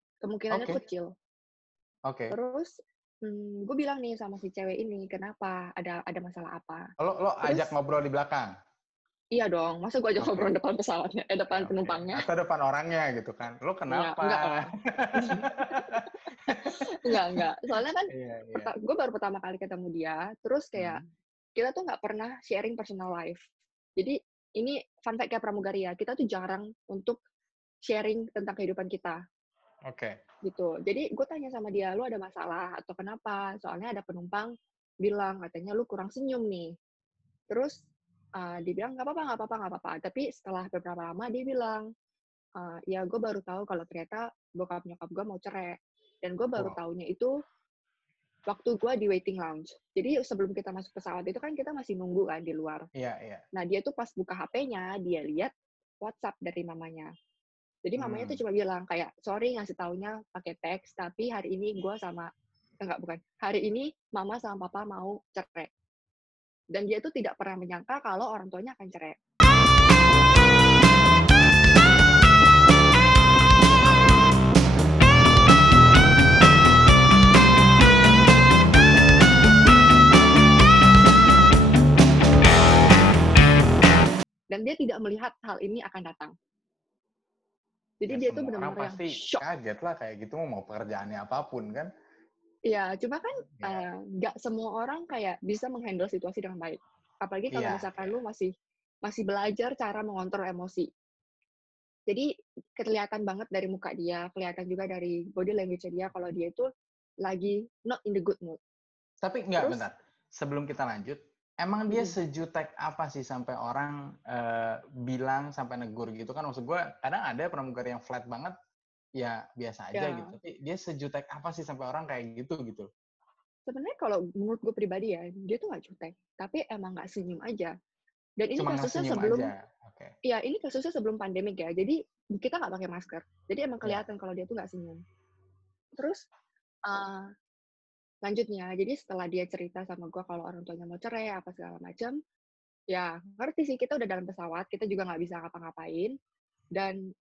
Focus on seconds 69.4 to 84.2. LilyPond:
<<
  \new Staff \with { instrumentName = "Lead electric guitar" } { \time 4/4 \key e \minor \tempo 4 = 129 d''4 c''4 b'4 c''8. r16 | a''4 fis''4 e''4 d''8 c''8~ | c''2~ c''8 r4. | d''4 e''4 g''4 e''4 |
d''4 c''4 b'4 c''8. r16 | a''4 fis''4 e''4 d''8 d''8 | e''2 r2 | r1 | }
  \new Staff \with { instrumentName = "Overdriven electric guitar" } { \clef bass \time 4/4 \key e \minor r1 | r1 | r1 | <e, b,>8 <e, b,>8 <e, cis>8 <e, b,>8 <e, cis>8 <e, cis>8 <e, d>8 <e, b,>8 |
<c g>8 <c g>8 <c a>8 <c g>8 <c a>8 <c a>8 <c ais>8 <c g>8 | <d a>8 <d a>8 <d b>8 <d a>8 <d b>8 <d b>8 <d c'>8 <d a>8 | <c g>8 <c g>8 <c a>8 <c g>8 <d a>8 <d b>8 <d c'>8 <d a>8 | e,4 g,8 e,8 d8 e,8 e,8 r8 | }
  \new Staff \with { instrumentName = "Overdriven electric guitar" } { \clef bass \time 4/4 \key e \minor r1 | r1 | r1 | <e, b,>8 <e, b,>8 <e, cis>8 <e, b,>8 <e, cis>8 <e, cis>8 <e, d>8 <e, b,>8 |
<c g>8 <c g>8 <c a>8 <c g>8 <c a>8 <c a>8 <c ais>8 <c g>8 | <d a>8 <d a>8 <d b>8 <d a>8 <d b>8 <d b>8 <d c'>8 <d a>8 | <c g>8 <c g>8 <c a>8 <c g>8 <d a>8 <d b>8 <d c'>8 <d a>8 | e,4 g,8 e,8 d8 e,8 e,8 r8 | }
  \new Staff \with { instrumentName = "Fingered electric bass" } { \clef bass \time 4/4 \key e \minor c,8 c,8 c,8 c,8 c,4 c,8 e,8 | d,8 d,8 c,8 d,8 d,8 d,8 d,8 b,,8 | c,8 c,8 c,8 c,8 c,4 c,8 ees,8 | e,,8 e,,8 d,8 e,,8 e,,8 e,,8 e,,8 e,,8 |
c,8 c,8 c,8 c,8 c,4 c,8 e,8 | d,8 d,8 c,8 d,8 d,8 d,8 d,8 d,8 | c,8 c,8 c,8 cis,8 d,4 d,8 d,8 | e,,4 g,,8 e,,8 d,8 e,,8 e,,8 r8 | }
  \new DrumStaff \with { instrumentName = "Drums" } \drummode { \time 4/4 <hh bd>8 hh16 bd16 <hh sn>8 hh8 <hh bd>8 hh8 <hh sn>8 hh8 | <hh bd>16 sn16 hh16 <bd sn>16 <hh sn>8 <hh bd>8 <hh bd>8 hh8 <hh sn>8 hh8 | <hh bd>8 hh16 bd16 <hh sn>8 hh8 <hh bd>8 hh8 <hh sn>8 hh8 | <hh bd>8 hh16 bd16 <hh sn>8 <hh bd>8 <hh bd>8 hh8 <hh sn>8 hh8 |
<hh bd>8 hh16 bd16 <hh sn>8 hh8 <hh bd>8 hh8 <hh sn>8 hh8 | <hh bd>8 hh16 bd16 <hh sn>8 <hh bd>8 <hh bd>8 hh8 <hh sn>8 hh8 | <hh bd>8 hh16 <bd sn>16 <hh sn>8 hh8 <hh bd>8 hh8 <hh sn>8 sn16 tomfh16 | <cymc bd>8 hho8 <hho sn>8 hho8 <hho bd>8 hho8 <hho sn>8 hho16 sn16 | }
>>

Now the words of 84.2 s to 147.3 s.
Dan dia tidak melihat hal ini akan datang. Jadi Ya, dia orang benar-benar yang pasti shock. kaget lah kayak gitu mau pekerjaannya apa pun kan. Iya, cuma kan Iya. eh, nggak semua orang kayak bisa menghandle situasi dengan baik. Apalagi kalau Iya, misalkan lu masih masih belajar cara mengontrol emosi. Jadi kelihatan banget dari muka dia, kelihatan juga dari body language dia kalau dia itu lagi not in the good mood. Tapi enggak, Terus- bentar. Sebelum kita lanjut, emang dia Hmm. sejutek apa sih sampai orang eh, bilang sampai negur gitu kan? Maksud gue, kadang ada pramugari yang flat banget, ya biasa aja Ya. gitu. Tapi dia sejutek apa sih sampai orang kayak gitu gitu? Sebenarnya kalau menurut gue pribadi ya, dia tuh nggak jutek, tapi emang nggak senyum aja. Dan ini Cuma kasusnya sebelum, aja. Oke. ya ini kasusnya sebelum pandemik ya. Jadi kita nggak pakai masker. Jadi emang Ya. kelihatan kalau dia tuh nggak senyum. Terus uh, lanjutnya, jadi setelah dia cerita sama gue kalau orang tuanya mau cerai apa segala macam, ya ngerti sih kita udah dalam pesawat, kita juga nggak bisa ngapa-ngapain. Dan